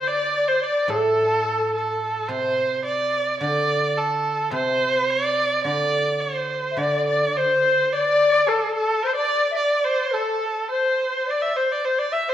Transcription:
<<
  \new Staff \with { instrumentName = "Dizi" } { \time 2/4 \tempo 4 = 107 d''8. c''16 d''8 a'8~ | a'4. r8 | r2 | r2 |
r2 | r4. r16. e''32 | d''8 d''16. d''32 c''4 | d''4 a'8 a'8 |
c''16 d''8~ d''32 e''32 d''4 | a'4 c''8. c''16 | d''8 c''8 c''16 d''16 e''16 c''16 | }
  \new Staff \with { instrumentName = "Erhu" } { \time 2/4 d''8. c''16 d''8 a'8~ | a'4 a'4 | c''4 d''4 | d''4 a'4 |
c''4 d''4 | d''4 c''4 | d''8 d''8 c''4 | d''4 a'8 a'8 |
c''16 d''8. d''8 c''8 | a'4 c''4 | d''16 e''16 c''16 d''16 c''16 d''16 e''16 c''16 | }
  \new Staff \with { instrumentName = "Guzheng" } { \clef bass \time 2/4 d4 r8 a,8~ | a,2 | c2 | d2 |
c2 | d2 | d2~ | d4 r4 |
r2 | r2 | r2 | }
>>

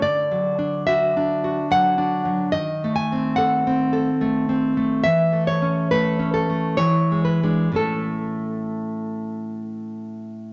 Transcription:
\new Staff \with { instrumentName = "Nylon-string guitar" } { \time 3/4 \key a \major \tempo 4 = 71 << { d''4 e''4 fis''4 | dis''8 gis''8 fis''4. r8 | e''8 cis''8 b'8 a'8 cis''8 b'8 | a'2 r4 | } \\ { \tuplet 3/2 { d8 fis8 d'8 fis'8 d'8 fis'8 fis8 d'8 fis8 } | \tuplet 3/2 { dis8 a8 bis8 a'8 bis8 a'8 a8 bis8 a8 } | \tuplet 3/2 { e8 a8 cis'8 a8 cis'8 a8 e8 gis8 <gis d'>8 } | <a, a cis'>2. | } >> }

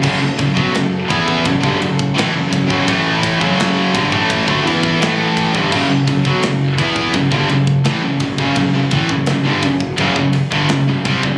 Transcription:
<<
  \new Staff \with { instrumentName = "String section" } { \time 4/4 \key fis \phrygian \tempo 4 = 84 <fis cis' fis' a'>1~ | <fis cis' fis' a'>1~ | <fis cis' fis' a'>1~ | <fis cis' fis' a'>1 | }
  \new Staff \with { instrumentName = "Distorted electric guitar" } { \clef bass \time 4/4 \key fis \phrygian <fis, cis>16 <fis, cis>16 <fis, cis>16 <b, fis>16 <fis, cis>8 <e b e'>8 <fis, cis>16 <g, d>16 <fis, cis>8 <a, e>16 <fis, cis>16 <fis, cis>16 <fis, cis>16 | <a, e a>8. <fis, cis fis>8. <g, d>16 <a, e a>8 <d a>16 <e b e'>8 <a, e a>8. <g, d>16 | <fis, cis>16 <fis, cis>16 <fis, cis>16 <b, fis>16 <fis, cis>8 <e b e'>8 <fis, cis>16 <g, d>16 <fis, cis>8 <a, e>16 <fis, cis>16 <fis, cis>16 <fis, cis>16 | <fis, cis>16 <fis, cis>16 <a, e>16 <fis, cis>16 <fis, cis>16 <g, d>16 <fis, cis>8 <fis, cis>16 <fis, cis>16 r16 <g, d>16 <fis, cis>16 <fis, cis>16 <bis, g>16 <fis, cis>16 | }
  \new Staff \with { instrumentName = "Distorted electric guitar" } { \clef bass \time 4/4 \key fis \phrygian <fis, cis>16 <fis, cis>16 <fis, cis>16 <b, fis>16 <fis, cis>8 <e b e'>8 <fis, cis>16 <g, d>16 <fis, cis>8 <a, e>16 <fis, cis>16 <fis, cis>16 <fis, cis>16 | <a, e a>8. <fis, cis fis>8. <g, d>16 <a, e a>8 <d a>16 <e b e'>8 <a, e a>8. <g, d>16 | <fis, cis>16 <fis, cis>16 <fis, cis>16 <b, fis>16 <fis, cis>8 <e b e'>8 <fis, cis>16 <g, d>16 <fis, cis>8 <a, e>16 <fis, cis>16 <fis, cis>16 <fis, cis>16 | <fis, cis>16 <fis, cis>16 <a, e>16 <fis, cis>16 <fis, cis>16 <g, d>16 <fis, cis>8 <fis, cis>16 <fis, cis>16 r16 <g, d>16 <fis, cis>16 <fis, cis>16 <bis, g>16 <fis, cis>16 | }
  \new Staff \with { instrumentName = "Distorted electric guitar" } { \clef bass \time 4/4 \key fis \phrygian <fis, cis>16 <fis, cis>16 <fis, cis>16 <b, fis>16 <fis, cis>8 <e b e'>8 <fis, cis>16 <g, d>16 <fis, cis>8 <a, e>16 <fis, cis>16 <fis, cis>16 <fis, cis>16 | <a, e a>8. <fis, cis fis>8. <g, d>16 <a, e a>8 <d a>16 <e b e'>8 <a, e a>8. <g, d>16 | <fis, cis>16 <fis, cis>16 <fis, cis>16 <b, fis>16 <fis, cis>8 <e b e'>8 <fis, cis>16 <g, d>16 <fis, cis>8 <a, e>16 <fis, cis>16 <fis, cis>16 <fis, cis>16 | <fis, cis>16 <fis, cis>16 <a, e>16 <fis, cis>16 <fis, cis>16 <g, d>16 <fis, cis>8 <fis, cis>16 <fis, cis>16 r16 <g, d>16 <fis, cis>16 <fis, cis>16 <bis, g>16 <fis, cis>16 | }
  \new Staff \with { instrumentName = "Fingered electric bass" } { \clef bass \time 4/4 \key fis \phrygian fis,,16 fis,,16 fis,,16 b,,16 fis,,8 e,8 fis,,16 g,,16 fis,,8 a,,16 fis,,16 fis,,16 fis,,16 | a,,8. fis,,8. g,,16 a,,8 d,16 e,8 a,,8. g,,16 | fis,,16 fis,,16 fis,,16 b,,16 fis,,8 e,8 fis,,16 g,,16 fis,,8 a,,16 fis,,16 fis,,16 fis,,16 | fis,,16 fis,,16 a,,16 fis,,16 fis,,16 g,,16 fis,,8 fis,,16 fis,,16 r16 g,,16 fis,,16 fis,,16 bis,,16 fis,,16 | }
  \new DrumStaff \with { instrumentName = "Drums" } \drummode { \time 4/4 <cymc bd>8 <bd cymr>16 bd16 <cymr sn>8 <bd cymr>16 bd16 <bd cymr>16 bd16 cymr16 bd16 <cymr sn>8 <bd cymr>16 bd16 | <bd cymr>8 <bd cymr>16 bd16 <cymr sn>8 <bd cymr>16 bd16 <bd cymr>16 bd16 cymr16 bd16 <cymr sn>8 <bd cymr>16 bd16 | <cymc bd>8 <bd cymr>16 bd16 <cymr sn>8 <bd cymr>16 bd16 <bd cymr>16 bd16 cymr16 bd16 <cymr sn>8 <bd cymr>16 bd16 | <bd cymr>8 <bd cymr>16 bd16 <cymr sn>8 <bd cymr>16 bd16 <bd cymr>16 bd16 cymr16 bd16 <cymr sn>8 <bd cymr>16 bd16 | }
>>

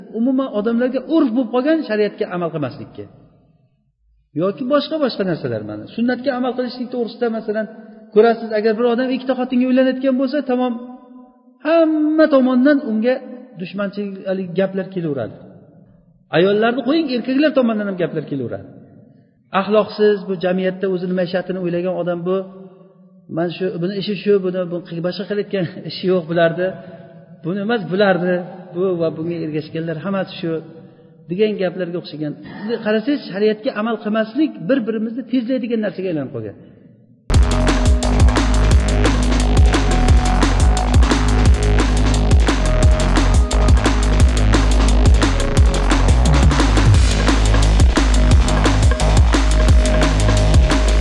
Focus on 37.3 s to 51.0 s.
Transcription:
<<
  \new Staff \with { instrumentName = "Ambient pad" } { \time 4/4 \key gis \minor \tempo 4 = 175 << { dis''1 | fis''1~ | fis''1 | dis''1~ |
dis''1 | cis''1~ | cis''1 | dis''1~ |
dis''1~ | dis''1 | } \\ { <b gis'>1~ | <b gis'>1~ | <b gis'>1~ | <b gis'>1~ |
<b gis'>1~ | <b gis'>1~ | <b gis'>1 | <b gis'>1~ |
<b gis'>1~ | <b gis'>1 | } >> }
  \new Staff \with { instrumentName = "Detuned saw bass" } { \clef bass \time 4/4 \key gis \minor fis,,4. r8 gis,,8 gis,,8 gis,,4 | gis,,4. gis,,2~ gis,,8 | fis,,4. gis,,2~ gis,,8 | gis,,4. gis,,2~ gis,,8 |
fis,,4. r8 gis,,8 gis,,8 gis,,4 | gis,,4. gis,,2~ gis,,8 | fis,,4. b,,4 gis,,4. | gis,,4. gis,,4. gis,,4~ |
gis,,8 gis,,4 r8 gis,,4. gis,,8 | gis,,4. gis,,4. gis,,4 | }
  \new DrumStaff \with { instrumentName = "Drums" } \drummode { \time 4/4 <hh bd>16 <hh sn>16 <hh sn>16 hh16 <hh sn>16 <ss sn>16 <hh hho bd>8 hh16 sn16 <hh bd>16 <hh ss sn>16 <hh sn>8 hh16 sn16 | <hh bd>16 hh16 hh8 <hh hho sn>16 <hh ss>16 hh16 sn16 hh8 <hh bd>16 <hh sn>16 <hh sn>8 <hh hho ss sn>8 | <hh hho bd sn>16 <hh sn>16 <hh sn>16 hh16 <hh sn>16 <ss sn>16 <hh hho bd>8 hh16 sn16 <hh bd>16 <hh ss sn>16 <hh sn>8 hh16 sn16 | <hh bd>16 hh16 hh8 <hh hho sn>16 <hh ss>16 hh16 sn16 hh8 <hh bd>16 <hh sn>16 <hh sn>8 <hh ss>8 |
<hh bd>16 <hh sn>16 <hh sn>16 hh16 <hh sn>16 <ss sn>16 <hh hho bd>8 hh16 sn16 <hh bd>16 <hh ss sn>16 <hh sn>8 hh16 sn16 | <hh bd>16 hh16 hh8 <hh hho sn>16 <hh ss>16 hh16 sn16 hh8 <hh bd>16 <hh sn>16 <hh sn>8 <hh ss>8 | <hh bd>16 <hh sn>16 <hh sn>16 hh16 <hh sn>16 <ss sn>16 <hho bd sn>16 hh16 <hh tommh>16 <hh hho sn>16 <hh bd tommh>16 <hh ss sn>16 <hh hho sn>16 <hho sn>16 <hh hho sn>16 <hh hho sn toml>16 | <cymc hh bd cymr>16 hh16 hh16 ss16 <hh hho cymr sn>16 <hh ss>16 hh16 <ss sn>16 <hh cymr>8 <hh bd>16 sn16 <hh cymr sn>8 hh8 |
<hh bd cymr>16 sn16 <hh sn>16 <hh ss>16 <hh cymr sn>16 <ss sn>16 <hh hho bd>16 ss16 <hh cymr>16 sn16 <hh bd>16 sn16 <hh cymr sn>8 hh16 <ss sn>16 | <hh bd cymr>16 hh16 hh16 ss16 <hh hho cymr sn>16 <hh ss>16 hh16 <ss sn>16 <hh cymr>8 <hh bd>16 sn16 <hh cymr sn>8 <hh hho sn>8 | }
>>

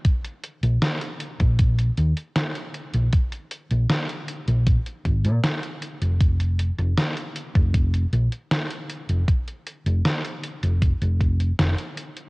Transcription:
<<
  \new Staff \with { instrumentName = "Fingered electric bass" } { \clef bass \time 4/4 \key bes \dorian \tempo 4 = 78 r8. bes,,16 r8. bes,,8. ees,16 r4 bes,,16 | r8. bes,,16 r8. bes,,16 r8 aes,,16 bes,16 r8. f,,16~ | f,,8. f,,16 r8. f,,8. bes,,16 r4 f,,16 | r8. f,,16 r8. f,,16 r16 f,,8. f,,16 r8. | }
  \new DrumStaff \with { instrumentName = "Drums" } \drummode { \time 4/4 <hh bd>16 hh16 hh16 hh16 <hh sn>16 hh16 hh16 <hh bd>16 <hh bd>16 hh16 hh16 hh16 <hh sn>16 hh16 hh16 hh16 | <hh bd>16 hh16 hh16 hh16 <hh sn>16 hh16 hh16 hh16 <hh bd>16 hh16 <hh bd>16 hh16 <hh sn>16 hh16 hh16 hh16 | <hh bd>16 hh16 hh16 hh16 <hh sn>16 hh16 hh16 <hh bd>16 <hh bd>16 hh16 hh16 hh16 <hh sn>16 hh16 hh16 hh16 | <hh bd>16 hh16 hh16 hh16 <hh sn>16 hh16 hh16 hh16 <hh bd>16 hh16 <hh bd>16 hh16 <hh sn>16 hh16 hh16 hh16 | }
>>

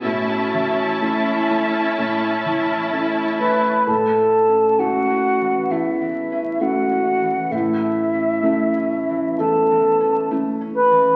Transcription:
<<
  \new Staff \with { instrumentName = "Flute" } { \time 4/4 \key a \mixolydian \tempo 4 = 65 r2. r8 b''8 | a''4 fis''4 e''4 fis''4 | e''2 a''4 r8 b''8 | }
  \new Staff \with { instrumentName = "Violin section" } { \time 4/4 \key a \mixolydian <e'' a''>1 | r1 | r1 | }
  \new Staff \with { instrumentName = "Clarinet" } { \time 4/4 \key a \mixolydian fis'4 e'2~ e'8 b'8 | a'4 fis'4 e'4 fis'4 | e'2 a'4 r8 b'8 | }
  \new Staff \with { instrumentName = "Viola section" } { \time 4/4 \key a \mixolydian <cis' e'>1 | r1 | r1 | }
  \new Staff \with { instrumentName = "Felt piano" } { \time 4/4 \key a \mixolydian a,8 e8 <a cis' e'>8 a8 a,8 e8 <a cis' e'>8 a8 | a,4 <a cis' e'>4 e,4 <a cis' e'>4 | a,4 <a cis' e'>4 e,4 <a cis' e'>4 | }
  \new Staff \with { instrumentName = "Harp" } { \time 4/4 \key a \mixolydian << { <a, a cis' e'>1~ | <a, a cis' e'>1~ | <a, a cis' e'>1 | } \\ { r1 | \tuplet 3/2 { a,8 a8 cis'8 a8 cis'8 e8 a8 e8 cis'8 a8 cis'8 e8 } | \tuplet 3/2 { a,8 a8 cis'8 a8 cis'8 e8 a8 e8 cis'8 a8 cis'8 e8 } | } >> }
>>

